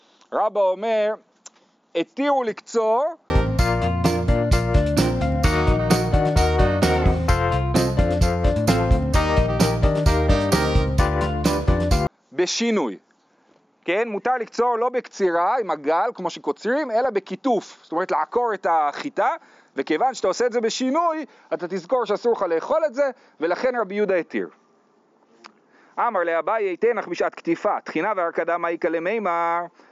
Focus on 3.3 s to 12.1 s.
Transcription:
Already playing: clean electric guitar C4, horn section D#4 G4 A#4
3.35 picked electric bass A1, kick, closed hi-hat, muted conga, low conga
3.47 low conga
3.59 picked electric bass A#1, tine electric piano A#2 F4 A#4 D5 F5, kick, closed hi-hat, tambourine
3.81 picked electric bass F2, clean electric guitar F4, closed hi-hat, muted conga
4.04 picked electric bass F2, clean electric guitar D4 F4 A#4, tine electric piano F4 A#4 D5 F5, snare, closed hi-hat, tambourine
4.28 picked electric bass A#2, clean electric guitar D4, tine electric piano F4 A#4 D5 F5, kick, closed hi-hat, muted conga, high conga, low conga
4.51 picked electric bass A#1, tine electric piano F4 A#4 D5 F5, kick, closed hi-hat, tambourine, muted conga
4.74 picked electric bass D2, clean electric guitar D4, kick, snare, closed hi-hat, muted conga, high conga
4.86 closed hi-hat
4.97 picked electric bass A#1, clean electric guitar C4 D4 F4 A#4, tine electric piano G5, snare, closed hi-hat, tambourine, muted conga, high conga
5.21 picked electric bass D2, tine electric piano F5, closed hi-hat, muted conga, low conga
5.32 low conga
5.43 picked electric bass D#2, tine electric piano D#3 F#4 A#4 D#5 F#5, horn section F#3 A#3 D#4, kick, closed hi-hat, tambourine
5.67 picked electric bass A#1, clean electric guitar D#4, kick, closed hi-hat
5.79 horn section A#3 D#4 F#4
5.90 picked electric bass A#1, clean electric guitar D#4 F#4 A#4, tine electric piano F#4 A#4 D#5 F#5, snare, closed hi-hat, tambourine
6.13 picked electric bass D#3, clean electric guitar D4, tine electric piano F#4 A#4 D#5 F#5, kick, closed hi-hat, high conga, low conga
6.25 snare, closed hi-hat
6.36 picked electric bass D#2, horn section D#4 F#4 A#4, tine electric piano F#4 A#4 D#5 F#5, kick, closed hi-hat, tambourine, muted conga
6.58 picked electric bass F#2, horn section A#3 D#4 F#4, clean electric guitar D4, kick, closed hi-hat, muted conga, high conga
6.82 picked electric bass D#2, clean electric guitar C4 D#4 F#4 A#4, horn section D#4 F#4 A#4, tine electric piano F#4 A#4 D#5 F#5, snare, closed hi-hat, tambourine, muted conga, high conga
7.05 picked electric bass E2, kick, open hi-hat, muted conga, low conga
7.17 low conga
7.28 picked electric bass F1, tine electric piano F4 A4 C5 F5, kick, closed hi-hat, tambourine, muted conga
7.51 picked electric bass C2, clean electric guitar F4, closed hi-hat, muted conga
7.74 picked electric bass C2, clean electric guitar C4 F4 A4, tine electric piano F4 A4 C5 D#5, snare, closed hi-hat, tambourine
7.97 picked electric bass F2, clean electric guitar D4, tine electric piano F4 A4 C5 F5, kick, closed hi-hat, muted conga, high conga, low conga
8.11 snare, closed hi-hat
8.21 picked electric bass F2, tine electric piano F4 A4 C5 F5, kick, closed hi-hat, tambourine, muted conga
8.44 clean electric guitar D4, kick, snare, closed hi-hat, muted conga, high conga
8.56 picked electric bass A2, closed hi-hat
8.67 picked electric bass A1, clean electric guitar C4 F4 A4, tine electric piano F4 A4 C5 F5, snare, closed hi-hat, tambourine, high conga
8.91 picked electric bass D2, kick, closed hi-hat, low conga
9.02 low conga
9.13 picked electric bass D#2, tine electric piano D#3 D#4 G4 A#4 D#5, horn section G3 A#3 D#4, kick, closed hi-hat, tambourine, muted conga
9.37 picked electric bass A#1, clean electric guitar D#4, kick, closed hi-hat, muted conga
9.48 horn section A#3 D#4 G4
9.60 picked electric bass A#1, clean electric guitar D#4 G4 A#4, tine electric piano D#4 G4 A#4 D#5, snare, closed hi-hat, tambourine
9.82 picked electric bass D#3, clean electric guitar D4, tine electric piano D#4 G4 A#4 D#5, kick, closed hi-hat, muted conga, high conga, low conga
9.95 snare, closed hi-hat
10.06 picked electric bass D#2, tine electric piano D#4 G4 A#4 F5, horn section D#4 G4 A#4, kick, closed hi-hat, tambourine, muted conga
10.28 picked electric bass G2, horn section A#3 D#4 G4, clean electric guitar D4, kick, snare, closed hi-hat, high conga
10.41 closed hi-hat
10.52 picked electric bass D2, clean electric guitar C4 D#4 G4 A#4, horn section D#4 G4 A#4, tine electric piano D#4 G4 A#4 D#5, snare, closed hi-hat, tambourine, muted conga, high conga
10.75 picked electric bass C#2, kick, closed hi-hat, muted conga, low conga
10.88 low conga
10.98 picked electric bass D2, tine electric piano D3 F4 G4 B4 D5, kick, closed hi-hat, tambourine, muted conga
11.21 picked electric bass D2, clean electric guitar F4, snare, closed hi-hat
11.44 clean electric guitar D4 F4 B4, tine electric piano F4 G4 B4 D5, snare, closed hi-hat, tambourine
11.68 picked electric bass F2, clean electric guitar D4, tine electric piano F4 G4 B4 D5, kick, closed hi-hat, muted conga, high conga, low conga
11.80 snare, closed hi-hat
11.91 picked electric bass D2, tine electric piano F4 G4 B4 F5, kick, closed hi-hat, tambourine, muted conga

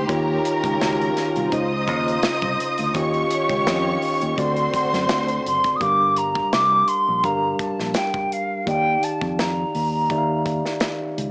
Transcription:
Already playing: tine electric piano G#3 D#4 G4 A#4 C5, string section G4
0.07 fingered electric bass D#2, tine electric piano D#3 D#4 F4 G4 C#5, string section D#3 C#4 F4, violin section A#4 A#5, kick, closed hi-hat
0.45 closed hi-hat
0.64 fingered electric bass C#2, kick, closed hi-hat
0.79 fingered electric bass C#2, tine electric piano D#3 D#4 F4 F#4 C#5, snare, closed hi-hat
0.87 tine electric piano G4
1.01 closed hi-hat
1.17 snare, closed hi-hat
1.36 fingered electric bass C2, closed hi-hat
1.51 fingered electric bass C#2, tine electric piano C#3 C#4 D#4 C5 D#5, string section C#3 D#4 C5, violin section D#5 D#6, kick, closed hi-hat
1.58 tine electric piano F4
1.88 fingered electric bass D#2, kick, closed hi-hat
2.08 closed hi-hat
2.23 muted fingered electric bass stroke, snare, closed hi-hat
2.42 fingered electric bass C2, kick, closed hi-hat
2.60 closed hi-hat
2.78 fingered electric bass D2, closed hi-hat
2.94 fingered electric bass D#2, tine electric piano D#3 C#4 F4 G4 D#5, string section D#3 C#4 F4 G4, violin section C#5 C#6, kick, closed hi-hat
3.14 closed hi-hat
3.30 closed hi-hat
3.49 fingered electric bass C#2, kick, closed hi-hat
3.65 fingered electric bass F2, tine electric piano D#3 C#4 F4 G4 D#5, snare, closed hi-hat
4.02 open hi-hat
4.22 fingered electric bass D#2, closed hi-hat
4.37 fingered electric bass D2, tine electric piano D3 C4 F#4 A4 D5, string section D3 A3 C4 F#4, violin section C5 C6, kick, closed hi-hat
4.56 closed hi-hat
4.74 muted fingered electric bass stroke, kick, closed hi-hat
4.93 fingered electric bass F#2, snare, closed hi-hat
5.09 fingered electric bass D2, snare, closed hi-hat
5.28 closed hi-hat
5.46 fingered electric bass F#1, flute C6, closed hi-hat
5.64 kick, closed hi-hat
5.76 tine electric piano G3, flute D#6
5.80 fingered electric bass G1, tine electric piano D4 G4 A#4 F5, flute D6, kick, closed hi-hat
6.17 flute A#5, closed hi-hat
6.35 kick
6.53 fingered electric bass C2, flute D6, snare, closed hi-hat
6.88 flute C6, closed hi-hat
7.08 fingered electric bass A#1
7.23 fingered electric bass G1, tine electric piano G3 D4 G4 A#4 F5, flute A#5, kick, closed hi-hat
7.59 flute A5, kick, closed hi-hat
7.80 fingered electric bass A#1, snare
7.94 flute G5, snare, closed hi-hat
8.14 kick
8.32 flute F5, closed hi-hat
8.66 fingered electric bass D#2, tine electric piano D#3 D#4 G4 D5 D#5, flute G5, kick, closed hi-hat
8.74 tine electric piano F5
9.03 flute A5, closed hi-hat
9.21 fingered electric bass F2, kick
9.34 flute A5
9.39 flute A#5, snare, closed hi-hat
9.75 fingered electric bass D#2, open hi-hat
10.10 tine electric piano D#3 D#4 G4 D5 E5, kick, closed hi-hat
10.18 tine electric piano F5
10.46 kick, closed hi-hat
10.65 snare
10.80 snare, closed hi-hat
11.18 fingered electric bass C#2, closed hi-hat

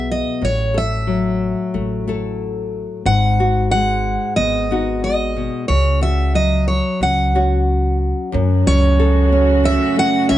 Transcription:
Already playing: upright bass B1, nylon-string guitar B2 F#3 B3 G#4, steel-string acoustic guitar E5
0.11 steel-string acoustic guitar D#5
0.42 upright bass A1, nylon-string guitar A2, steel-string acoustic guitar C#5
0.74 nylon-string guitar A4, steel-string acoustic guitar E5
1.07 nylon-string guitar F#3
1.74 upright bass A1, nylon-string guitar A3
2.08 nylon-string guitar A3 E4 A4
3.05 upright bass G#1, nylon-string guitar G#2, steel-string acoustic guitar F#5
3.40 nylon-string guitar F#4
3.71 nylon-string guitar G#3, steel-string acoustic guitar F#5
4.36 upright bass G#1, nylon-string guitar B3, steel-string acoustic guitar D#5
4.71 nylon-string guitar B3 D#4 F#4
5.04 steel-string acoustic guitar D#5
5.37 nylon-string guitar B2
5.68 upright bass C#2, nylon-string guitar C#3, steel-string acoustic guitar C#5
6.01 nylon-string guitar F#4, steel-string acoustic guitar E5
6.34 nylon-string guitar F#3, steel-string acoustic guitar D#5
6.68 steel-string acoustic guitar C#5
7.01 upright bass C#2, nylon-string guitar C#4, steel-string acoustic guitar F#5
7.35 nylon-string guitar C#4 F#4
8.32 nylon-string guitar F#2, upright bass F#2, string section C#3 A3 F#4, french horn C#4
8.67 upright bass C#2, nylon-string guitar C#4, steel-string acoustic guitar C#5
9.00 nylon-string guitar A4
9.32 nylon-string guitar C#4
9.64 nylon-string guitar C#3, steel-string acoustic guitar E5
9.96 nylon-string guitar A3, steel-string acoustic guitar F#5
10.29 upright bass C#2, nylon-string guitar C#4, steel-string acoustic guitar E5

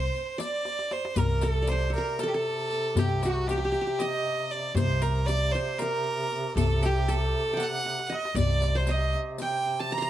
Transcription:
Already playing: violin C5, qanun C5, violin section C5
0.15 riq, darbuka ka
0.38 qanun D5, violin D5, riq, darbuka tek
0.65 riq, darbuka tek
0.79 darbuka ka
0.91 violin C5, riq, darbuka tek
1.05 darbuka ka
1.16 upright bass C2, duduk C3, qanun A#4, violin A#4, riq, darbuka dum
1.41 qanun A4, violin A4, riq, darbuka tek
1.62 qanun D5
1.67 violin C5, riq, darbuka tek
1.72 qanun C5
1.90 qanun A4, riq
1.95 violin A#4, qanun A#4
2.19 violin A4, riq, darbuka tek
2.23 qanun A4
2.28 violin G4
2.34 qanun A4, violin A4
2.46 darbuka ka
2.70 riq, darbuka ka
2.95 upright bass C2, qanun G4, riq, darbuka dum
2.99 violin G4
3.22 violin F#4, qanun F#4, riq, darbuka tek
3.47 violin G4, qanun G4, riq, darbuka tek
3.58 qanun G4
3.65 qanun G4
3.72 qanun G4, riq
3.81 qanun G4
3.87 qanun G4
3.99 violin D#5, qanun D#5, riq, darbuka tek
4.25 darbuka ka
4.50 violin D5, darbuka ka
4.74 upright bass C2, duduk C3, violin C5, qanun C5, riq, darbuka dum
5.02 violin A#4, riq, darbuka tek
5.27 violin D5, qanun D5, riq, darbuka tek
5.52 violin C5, qanun C5, riq
5.78 violin A#4, qanun A#4, riq, darbuka tek
6.06 darbuka ka
6.31 riq, darbuka ka
6.56 upright bass C2, violin A4, qanun A4, riq, darbuka dum
6.83 violin G4, qanun G4, riq, darbuka tek
7.08 qanun A4, violin A4, riq, darbuka tek
7.35 darbuka ka
7.53 qanun F#5 G5
7.60 violin F#5, riq, darbuka tek
7.85 riq, darbuka tek
7.99 darbuka ka
8.07 qanun D#5, violin F#5
8.11 violin D#5, riq, darbuka tek
8.25 darbuka ka
8.34 upright bass C2, duduk C3, qanun D5, riq, darbuka dum
8.39 violin D5
8.62 riq, darbuka tek
8.75 qanun C5, violin C5
8.87 qanun D#5, riq, darbuka tek
8.91 violin D#5
9.13 riq
9.38 qanun G5, violin G5, riq, darbuka tek
9.66 darbuka ka
9.80 violin A5, qanun A5
9.91 qanun A#5, violin A#5, riq, darbuka ka
9.98 qanun C6
10.02 qanun A#5

